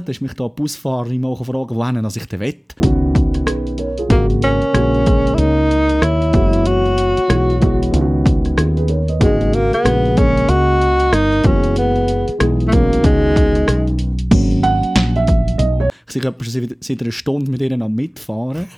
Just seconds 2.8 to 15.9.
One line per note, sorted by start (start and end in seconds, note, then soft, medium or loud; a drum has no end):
2.81 3.46 C#2 medium
2.81 3.86 D#3 medium
2.81 3.86 B3 medium
2.81 3.87 C#4 medium
2.81 3.47 F#4 medium
2.81 kick medium
2.81 closed hi-hat medium
3.15 kick medium
3.15 closed hi-hat medium
3.34 cross-stick soft
3.34 closed hi-hat soft
3.47 4.07 B1 medium
3.47 3.77 G#4 soft
3.47 3.77 B4 medium
3.47 cross-stick loud
3.47 closed hi-hat medium
3.67 closed hi-hat soft
3.78 3.98 A#4 medium
3.78 3.97 C#5 medium
3.78 closed hi-hat medium
3.98 4.29 F4 medium
3.98 4.29 G#4 medium
3.98 closed hi-hat medium
4.08 4.60 G#1 loud
4.08 4.57 C#3 medium
4.08 4.57 G#3 medium
4.08 4.58 A#3 medium
4.08 4.25 A#3 medium
4.08 4.25 F#4 medium
4.08 4.58 F#4 medium
4.08 kick loud
4.08 closed hi-hat medium
4.30 closed hi-hat soft
4.42 5.36 C#4 medium
4.42 5.29 A#4 medium
4.42 closed hi-hat medium
4.62 muted fretless electric bass stroke soft
4.62 closed hi-hat soft
4.73 5.35 A#1 medium
4.73 4.98 C#3 medium
4.73 4.98 G#3 medium
4.73 4.99 A#3 medium
4.73 5.00 F#4 medium
4.73 cross-stick loud
4.73 closed hi-hat medium
4.95 closed hi-hat soft
5.05 5.96 C#3 medium
5.05 5.96 G#3 medium
5.05 5.97 A#3 medium
5.05 5.97 C#4 medium
5.05 kick medium
5.05 closed hi-hat medium
5.27 closed hi-hat medium
5.33 5.41 E4 medium
5.33 5.38 C#5 medium
5.38 5.99 C#2 medium
5.38 6.04 D#4 loud
5.38 6.02 A#4 medium
5.38 closed hi-hat loud
5.71 closed hi-hat medium
5.89 closed hi-hat soft
6.01 6.32 D#2 medium
6.01 6.68 E4 medium
6.01 6.64 C#5 medium
6.01 cross-stick loud
6.01 closed hi-hat medium
6.22 closed hi-hat soft
6.32 7.14 F#1 loud
6.32 7.13 E3 medium
6.32 7.13 G#3 medium
6.32 7.14 B3 medium
6.32 7.15 F#4 medium
6.32 kick loud
6.32 closed hi-hat medium
6.53 closed hi-hat medium
6.66 7.94 F#4 medium
6.66 7.93 C#5 medium
6.66 closed hi-hat medium
6.86 closed hi-hat soft
6.98 closed hi-hat medium
7.17 muted fretless electric bass stroke soft
7.17 closed hi-hat soft
7.28 7.90 B1 medium
7.28 7.53 E3 medium
7.28 7.54 G#3 medium
7.28 7.54 B3 medium
7.28 7.55 F#4 medium
7.28 cross-stick loud
7.28 closed hi-hat medium
7.50 closed hi-hat soft
7.60 7.92 E3 medium
7.60 7.93 G#3 medium
7.60 7.91 B3 medium
7.60 7.94 F#4 loud
7.60 kick medium
7.60 closed hi-hat medium
7.83 closed hi-hat medium
7.91 8.54 C#2 loud
7.91 8.96 D#3 medium
7.91 8.97 B3 medium
7.91 8.97 C#4 medium
7.91 8.02 F4 medium
7.91 closed hi-hat medium
8.01 8.61 F#4 medium
8.26 kick medium
8.26 closed hi-hat medium
8.45 cross-stick soft
8.45 closed hi-hat soft
8.57 9.22 D#2 medium
8.57 8.76 F4 soft
8.57 8.76 G#4 medium
8.57 cross-stick loud
8.57 closed hi-hat medium
8.77 8.89 G#4 medium
8.77 8.88 B4 medium
8.77 closed hi-hat soft
8.88 9.08 A#4 medium
8.88 9.08 C#5 medium
8.88 closed hi-hat medium
9.08 9.40 B4 medium
9.08 9.39 D#5 medium
9.08 closed hi-hat medium
9.19 9.70 G#1 medium
9.19 9.67 C#3 medium
9.19 9.68 G#3 medium
9.19 9.56 G#3 medium
9.19 9.68 A#3 medium
9.19 9.51 D#4 medium
9.19 9.69 F#4 medium
9.19 kick loud
9.19 closed hi-hat medium
9.41 closed hi-hat soft
9.53 9.74 A#3 medium
9.53 9.73 F#4 medium
9.53 closed hi-hat medium
9.73 10.19 B3 medium
9.73 10.14 G#4 medium
9.73 muted fretless electric bass stroke soft
9.73 closed hi-hat soft
9.84 10.46 A#1 medium
9.84 10.09 C#3 medium
9.84 10.09 G#3 medium
9.84 10.10 A#3 medium
9.84 10.10 F#4 medium
9.84 cross-stick loud
9.84 closed hi-hat medium
10.05 closed hi-hat soft
10.15 11.06 C#3 medium
10.15 11.07 G#3 medium
10.15 11.07 A#3 medium
10.15 10.51 C#4 medium
10.15 11.08 G#4 medium
10.15 10.49 A#4 medium
10.15 kick medium
10.15 closed hi-hat medium
10.37 closed hi-hat medium
10.49 11.09 C#2 medium
10.49 11.15 F#4 loud
10.49 11.12 D#5 medium
10.49 closed hi-hat medium
10.82 closed hi-hat medium
11.00 closed hi-hat soft
11.12 11.43 G1 medium
11.12 11.48 D#4 medium
11.12 11.45 A#4 medium
11.12 cross-stick loud
11.12 closed hi-hat medium
11.32 closed hi-hat soft
11.42 12.24 F#1 loud
11.42 12.23 E3 medium
11.42 12.24 G#3 medium
11.42 12.24 B3 medium
11.42 11.77 C#4 medium
11.42 12.25 F#4 medium
11.42 11.76 G#4 medium
11.42 kick loud
11.42 closed hi-hat medium
11.64 closed hi-hat medium
11.76 12.37 B3 medium
11.76 12.36 G#4 medium
11.76 closed hi-hat medium
11.96 closed hi-hat soft
12.08 closed hi-hat medium
12.28 muted fretless electric bass stroke soft
12.28 closed hi-hat soft
12.38 13.01 B1 medium
12.38 12.64 E3 medium
12.38 12.64 G#3 medium
12.38 12.65 B3 medium
12.38 12.66 G#4 medium
12.38 cross-stick loud
12.38 closed hi-hat medium
12.60 closed hi-hat soft
12.66 12.75 A3 medium
12.66 12.71 E4 medium
12.70 13.04 B2 medium
12.70 13.03 E3 medium
12.70 13.04 G#3 medium
12.70 13.05 A#3 loud
12.70 13.03 C#4 medium
12.70 13.04 F#4 medium
12.70 kick medium
12.70 closed hi-hat medium
12.93 closed hi-hat medium
13.02 13.65 C#2 medium
13.02 14.07 D#3 medium
13.02 13.97 G#3 loud
13.02 14.07 B3 medium
13.02 14.08 C#4 medium
13.02 13.96 D#4 medium
13.02 14.08 F#4 medium
13.02 kick medium
13.02 closed hi-hat medium
13.36 kick medium
13.36 closed hi-hat medium
13.55 cross-stick soft
13.55 closed hi-hat soft
13.68 14.29 B1 medium
13.68 cross-stick loud
13.68 closed hi-hat medium
13.87 closed hi-hat soft
13.99 closed hi-hat medium
14.19 closed hi-hat medium
14.31 14.81 G#1 loud
14.31 15.90 F#3 medium
14.31 15.90 A#3 soft
14.31 15.90 C#4 medium
14.31 kick loud
14.31 closed hi-hat medium
14.31 crash medium
14.51 closed hi-hat soft
14.63 15.18 F#5 loud
14.63 closed hi-hat medium
14.83 muted fretless electric bass stroke soft
14.83 closed hi-hat soft
14.96 15.56 A#1 medium
14.96 snare loud
14.96 closed hi-hat medium
15.16 15.60 E5 loud
15.16 closed hi-hat soft
15.27 kick medium
15.27 closed hi-hat medium
15.48 closed hi-hat medium
15.58 15.90 B1 medium
15.58 15.81 D#5 medium
15.58 closed hi-hat loud
15.80 15.90 C#5 medium